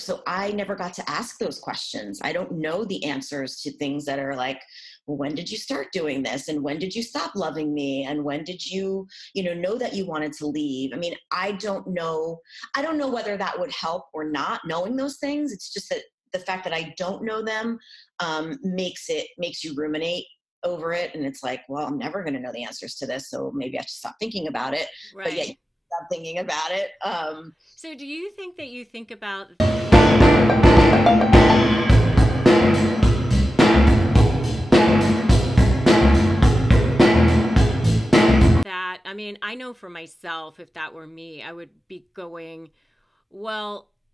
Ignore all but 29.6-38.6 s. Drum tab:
CC |--x---------x---|----------------|----------------|----------------|
HH |----------------|x-x-x-x-x-x-x-x-|x-x-x-x-x-x-x-x-|x-x-x-x-x-x-x-x-|
SD |--o-o--oo---o---|----o-------o---|----o-------o---|----o-------o---|
BD |--o-o--oo---o---|o-o-----o-----o-|o-------o-o-----|o-o-----o-----o-|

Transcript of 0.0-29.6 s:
So I never got to ask those questions. I don't know the answers to things that are like, well, when did you start doing this? And when did you stop loving me? And when did you, you know, know that you wanted to leave? I mean, I don't know. I don't know whether that would help or not knowing those things. It's just that the fact that I don't know them um, makes it makes you ruminate over it and it's like well i'm never going to know the answers to this so maybe i should stop thinking about it. Right. but yeah stop thinking about it um, so do you think that you think about